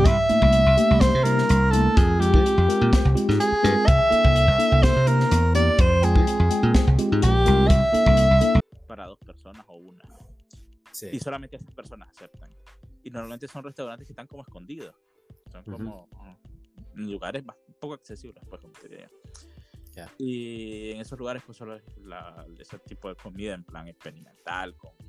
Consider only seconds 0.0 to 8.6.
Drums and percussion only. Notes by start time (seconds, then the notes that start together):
0.05 kick, closed hi-hat
0.29 closed hi-hat
0.42 kick
0.53 closed hi-hat
0.78 closed hi-hat
1.01 kick, snare, closed hi-hat
1.25 closed hi-hat
1.38 snare
1.49 closed hi-hat
1.73 closed hi-hat
1.97 kick, closed hi-hat
2.22 closed hi-hat
2.34 kick
2.46 closed hi-hat
2.70 closed hi-hat
2.93 kick, snare, closed hi-hat
3.17 closed hi-hat
3.30 snare
3.40 closed hi-hat
3.65 closed hi-hat
3.88 kick, closed hi-hat
4.12 closed hi-hat
4.25 kick
4.36 closed hi-hat
4.60 closed hi-hat
4.83 kick, snare, closed hi-hat
5.07 closed hi-hat
5.20 snare
5.31 closed hi-hat
5.55 closed hi-hat
5.79 kick, closed hi-hat
6.03 closed hi-hat
6.16 kick
6.27 closed hi-hat
6.51 closed hi-hat
6.74 kick, snare, closed hi-hat
6.99 closed hi-hat
7.22 closed hi-hat
7.46 closed hi-hat
7.70 kick, closed hi-hat
7.94 closed hi-hat
8.06 kick
8.17 closed hi-hat
8.41 closed hi-hat